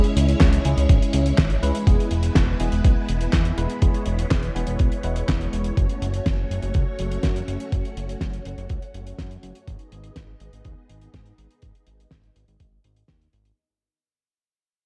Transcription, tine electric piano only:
0.00 0.62 G#3 medium
0.00 0.62 C#4 medium
0.00 0.62 E4 medium
0.00 0.62 G#4 medium
0.65 1.24 G#3 medium
0.65 1.24 C#4 medium
0.65 1.24 E4 medium
0.65 1.24 G#4 medium
1.63 1.84 G#3 medium
1.63 1.84 C#4 medium
1.63 1.84 E4 medium
1.63 1.84 B4 loud
1.87 2.57 G#3 medium
1.87 2.57 B3 medium
1.87 2.57 E4 medium
1.87 2.57 G#4 medium
2.60 3.19 G#3 medium
2.60 3.19 B3 medium
2.60 3.19 E4 medium
2.60 3.19 G#4 medium
3.58 3.79 G#3 medium
3.58 3.79 B3 medium
3.58 3.79 E4 medium
3.58 3.79 B4 loud
3.82 4.52 G#3 medium
3.82 4.52 B3 medium
3.82 4.52 E4 medium
3.82 4.52 G#4 medium
4.55 5.02 G#3 medium
4.55 5.02 B3 medium
4.55 5.02 E4 medium
4.55 5.02 G#4 medium
5.04 5.74 G#3 medium
5.04 5.74 B3 medium
5.04 5.74 E4 medium
5.04 5.74 B4 medium

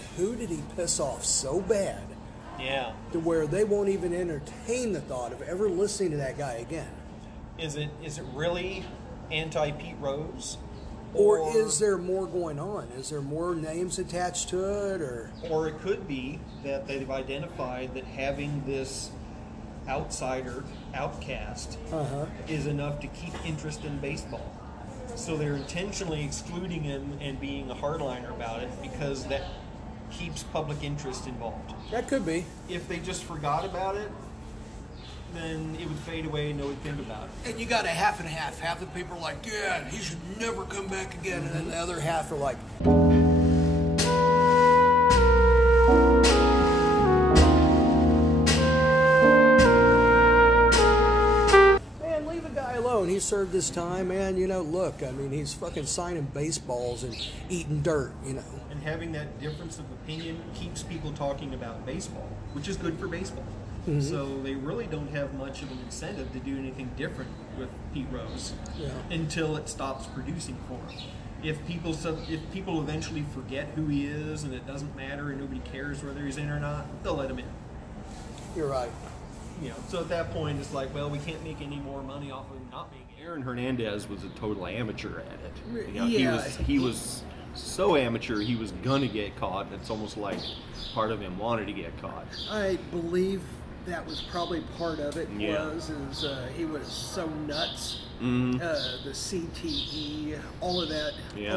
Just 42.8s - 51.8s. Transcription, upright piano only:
42.85 47.35 G#3 soft
42.85 45.86 B3 soft
42.85 47.36 D4 soft
45.88 47.35 B3 soft
45.88 47.36 C#4 soft
45.88 47.37 E4 soft
47.31 51.78 D#3 soft
47.31 49.20 A#3 soft
47.38 51.78 C4 soft
47.38 51.78 F4 medium
49.22 51.78 A#3 soft
49.22 51.78 D4 soft

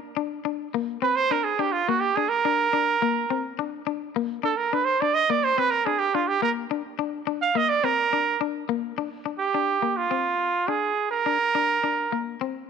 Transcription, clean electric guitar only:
0.17 0.39 D4 medium
0.45 0.68 D4 medium
0.74 0.97 A#3 medium
1.02 1.25 C4 medium
1.31 1.53 D4 medium
1.59 1.82 D4 medium
1.89 2.11 A#3 medium
2.17 2.27 D4 medium
2.45 2.67 D4 medium
2.73 2.96 D4 medium
3.02 3.24 A#3 medium
3.30 3.53 C4 medium
3.59 3.81 D4 medium
3.87 4.09 D4 medium
4.16 4.38 A#3 medium
4.43 4.54 D4 medium
4.73 4.95 D4 medium
5.02 5.24 D4 medium
5.30 5.52 A#3 medium
5.58 5.80 C4 medium
5.87 6.09 D4 medium
6.15 6.37 D4 medium
6.42 6.65 A#3 medium
6.71 6.81 D4 medium
6.99 7.22 D4 medium
7.27 7.50 D4 medium
7.55 7.78 A#3 medium
7.84 8.07 C4 medium
8.13 8.36 D4 medium
8.41 8.64 D4 medium
8.69 8.92 A#3 medium
8.98 9.09 D4 medium
9.26 9.49 D4 medium
9.54 9.78 D4 medium
9.82 10.06 A#3 medium
10.11 10.34 C4 medium
10.68 10.92 D4 medium
11.26 11.37 D4 medium
11.55 11.78 D4 medium
11.84 12.06 D4 medium
12.12 12.35 A#3 medium
12.41 12.64 C4 medium

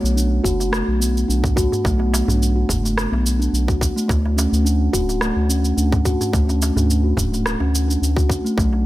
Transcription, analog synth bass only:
0.04 0.40 B1 loud
0.45 0.83 F#1 medium
0.88 1.25 B1 medium
1.29 1.67 B1 medium
1.85 2.23 B1 loud
2.28 2.65 B1 loud
2.69 3.07 F#1 medium
3.12 3.49 B1 medium
3.53 3.91 B1 medium
4.09 4.47 D2 loud
4.52 4.89 D2 loud
4.93 5.31 D1 medium
5.36 5.73 D2 medium
5.77 6.15 D2 medium
6.34 6.71 D2 loud
6.77 7.13 D2 loud
7.17 7.55 D1 medium
7.61 7.97 D2 medium
8.02 8.40 D2 medium
8.58 8.85 B1 loud

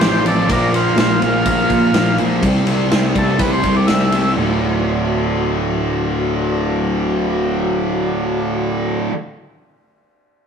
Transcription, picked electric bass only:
0.00 0.47 A1 medium
0.49 0.95 A#1 medium
0.97 1.20 A#1 medium
1.21 1.44 A#1 medium
1.46 1.69 A#1 medium
1.70 1.93 A#2 medium
1.95 2.18 A#1 loud
2.19 2.42 A#1 medium
2.42 2.89 C2 medium
2.92 3.15 C2 medium
3.15 3.38 C2 medium
3.39 3.63 C2 medium
3.64 3.87 C2 medium
3.90 4.35 C2 medium
4.37 9.07 D1 medium

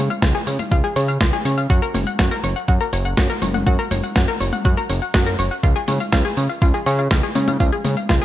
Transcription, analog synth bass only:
0.22 0.33 C#2 medium
0.47 0.58 C#3 medium
0.71 0.83 C#2 medium
0.96 1.18 C#3 loud
1.21 1.32 C#2 loud
1.45 1.67 C#3 medium
1.70 1.81 F#2 loud
1.94 2.05 F#1 medium
2.19 2.30 F#2 medium
2.44 2.55 F#1 medium
2.68 2.79 F#2 medium
2.93 3.15 F#1 loud
3.17 3.28 F#2 medium
3.42 3.64 F#1 medium
3.67 3.78 F#2 loud
3.91 4.02 F#1 medium
4.16 4.27 F#2 medium
4.40 4.51 F#1 medium
4.65 4.76 F#2 medium
4.90 5.01 F#1 loud
5.14 5.36 F#2 medium
5.39 5.50 F#1 medium
5.63 5.74 C#2 medium
5.88 5.99 C#3 medium
6.13 6.24 C#2 medium
6.37 6.48 C#3 medium
6.62 6.73 C#2 medium
6.86 7.08 C#3 loud
7.11 7.22 C#2 medium
7.36 7.58 C#3 medium
7.60 7.71 C#2 loud
7.85 7.96 C#3 medium
8.09 8.20 C#2 medium

